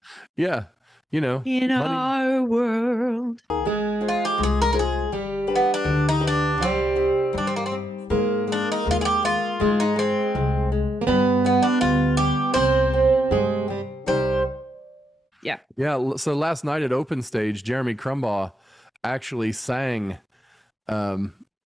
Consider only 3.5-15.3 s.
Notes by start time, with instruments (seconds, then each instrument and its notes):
Already playing: upright bass D#2, nylon-string guitar D#3, twelve-string acoustic guitar A#3, bouzouki G#4
3.65 upright bass G#1, nylon-string guitar G#3, twelve-string acoustic guitar G#3
4.01 nylon-string guitar F4 G#4 C5
4.08 bouzouki F4
4.25 bouzouki G4
4.38 upright bass C2, nylon-string guitar G#3
4.43 bouzouki G#4
4.62 bouzouki A#4
4.73 nylon-string guitar F4 G#4 C5, bouzouki A#4
4.79 bouzouki G#4
5.12 upright bass G1, nylon-string guitar G3, twelve-string acoustic guitar G3
5.47 nylon-string guitar D4 G4 B4
5.56 bouzouki B3
5.74 bouzouki D4
5.84 upright bass D2, nylon-string guitar D3
6.09 bouzouki D#4
6.20 nylon-string guitar D4 G4 B4
6.27 bouzouki D4
6.58 upright bass C2, nylon-string guitar C3, twelve-string acoustic guitar G3
6.62 bouzouki C4
6.96 nylon-string guitar C4 D#4 G4
7.33 upright bass G2, nylon-string guitar G3
7.38 bouzouki D4
7.47 bouzouki C4
7.56 bouzouki A#3
7.66 bouzouki C4
7.72 nylon-string guitar C4 D#4 G4
8.10 upright bass G#2, nylon-string guitar G#3, twelve-string acoustic guitar A#3
8.47 nylon-string guitar G#3
8.52 bouzouki D4
8.72 bouzouki D#4
8.86 upright bass D#2, nylon-string guitar G#3
8.91 bouzouki F4
9.01 bouzouki G#4
9.05 bouzouki G4
9.23 nylon-string guitar G#3, bouzouki F4
9.60 upright bass G#2, nylon-string guitar G#3, twelve-string acoustic guitar G#3
9.80 bouzouki D#4
9.96 nylon-string guitar G#3, bouzouki C4
10.35 upright bass C2, nylon-string guitar G#3
10.72 nylon-string guitar G#3
11.01 twelve-string acoustic guitar A#3
11.07 upright bass G2, nylon-string guitar G3, twelve-string acoustic guitar B3
11.44 nylon-string guitar G3, bouzouki B3
11.63 bouzouki D4
11.81 upright bass D2, nylon-string guitar G3, bouzouki F4
12.17 nylon-string guitar G3, bouzouki G4
12.54 upright bass C2, nylon-string guitar C3, twelve-string acoustic guitar C4, bouzouki C5
12.93 nylon-string guitar C4
13.31 upright bass G2, twelve-string acoustic guitar G#3, nylon-string guitar G4
13.68 twelve-string acoustic guitar G3, nylon-string guitar C4
14.06 upright bass C2, nylon-string guitar C3 G3 C4 D#4 G4, twelve-string acoustic guitar G3, bouzouki C5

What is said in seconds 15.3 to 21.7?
Yeah. Yeah, so last night at Open Stage, Jeremy Crumbaugh actually sang um,